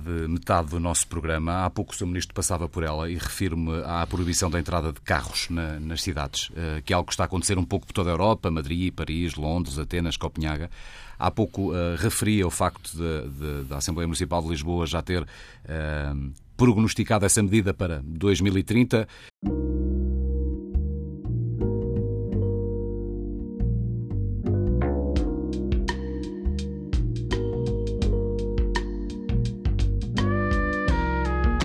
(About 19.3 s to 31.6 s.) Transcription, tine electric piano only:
19.42 21.54 G3 medium
19.42 21.55 D4 medium
19.42 21.56 D#4 medium
19.48 21.57 F4 medium
19.48 21.58 A#4 medium
21.58 22.30 G#3 medium
21.58 21.67 A#3 soft
21.58 22.31 D#4 medium
21.58 22.32 F#4 soft
21.58 22.32 A#4 medium
21.66 22.34 B3 medium
22.28 24.40 G3 medium
22.28 24.40 A#3 medium
22.28 24.41 D4 medium
22.33 24.42 F4 medium
22.33 22.40 A4 soft
22.42 24.47 A#4 medium
24.43 25.12 G3 medium
24.43 25.16 B3 medium
24.43 25.14 D4 medium
24.43 25.17 F4 medium
24.43 24.54 G#4 medium
24.54 25.21 B4 medium
25.13 27.25 G3 medium
25.13 27.26 D4 medium
25.13 27.27 D#4 medium
25.18 27.28 F4 medium
25.18 25.26 G#4 medium
25.27 27.32 A#4 medium
27.30 28.02 G#3 medium
27.30 28.02 B3 medium
27.30 28.03 D#4 medium
27.30 28.03 F#4 medium
27.34 28.04 A#4 medium
27.99 30.11 G3 medium
27.99 30.12 A#3 medium
27.99 30.13 D4 medium
28.04 30.13 F4 medium
28.04 28.12 G#4 medium
28.13 30.18 A#4 medium
30.15 30.87 G3 medium
30.15 30.88 B3 medium
30.15 30.88 D4 medium
30.15 30.88 F4 medium
30.19 30.25 A#4 medium
30.25 30.92 B4 medium
30.86 31.65 F3 medium
30.86 31.65 D#4 soft
30.86 31.65 D5 medium
30.91 31.65 F4 medium
30.91 30.98 G#4 soft
30.99 31.65 A#4 medium

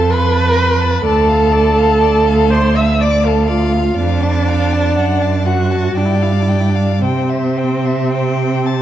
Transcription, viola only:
0.00 0.12 A4 medium
0.11 1.04 B4 medium
1.05 2.52 A4 medium
2.50 2.77 C5 medium
2.76 3.02 E5 medium
3.01 3.27 D5 medium
3.25 3.50 A4 medium
3.49 4.00 F4 medium
3.98 5.47 D4 medium
5.47 5.98 F#4 medium
5.97 6.07 D4 medium
6.05 6.16 E4 medium
6.15 6.24 D4 medium
6.22 6.34 E4 soft
6.32 6.43 D4 soft
6.41 6.53 E4 medium
6.51 6.62 D4 medium
6.60 6.71 E4 soft
6.69 7.04 D4 soft
7.05 8.81 C4 medium

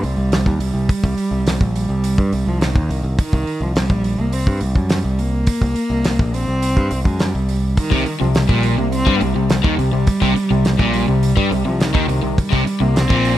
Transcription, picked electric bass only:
0.03 0.17 C2 medium
0.17 0.44 C2 medium
0.46 0.58 D#2 medium
0.59 0.73 C2 medium
0.74 0.87 C2 medium
1.04 1.16 C2 medium
1.31 1.58 C2 medium
1.61 1.87 A#1 medium
1.89 2.16 C2 medium
2.18 2.31 G2 medium
2.33 2.46 C2 medium
2.46 2.73 C2 medium
2.76 2.89 D#2 medium
2.89 3.03 C2 medium
3.03 3.17 C2 medium
3.33 3.46 C2 loud
3.61 3.88 C2 medium
3.90 4.17 A#1 medium
4.18 4.45 C2 medium
4.47 4.60 G2 loud
4.61 4.75 C2 medium
4.75 5.02 F#2 medium
5.04 5.45 C2 medium
5.62 5.75 C2 medium
5.90 6.17 C2 medium
6.19 6.46 A#1 medium
6.48 6.75 C2 medium
6.77 6.90 G2 medium
6.91 7.04 C2 medium
7.05 7.32 F#2 medium
7.35 7.75 C2 medium
7.92 8.05 C2 medium
8.21 8.48 C2 medium
8.49 8.76 A#1 medium
8.78 9.05 C2 medium
9.07 9.20 G2 medium
9.21 9.35 C2 medium
9.35 9.62 C2 medium
9.64 9.78 D#2 medium
9.78 9.92 C2 medium
9.93 10.07 C2 medium
10.22 10.35 C2 medium
10.51 10.78 C2 medium
10.79 11.06 A#1 medium
11.08 11.35 C2 medium
11.37 11.50 G2 medium
11.51 11.65 C2 medium
11.66 11.93 C2 medium
11.95 12.07 D#2 medium
12.08 12.22 C2 medium
12.23 12.37 C2 medium
12.53 12.65 C2 medium
12.80 13.08 C2 medium
13.10 13.37 A#1 medium

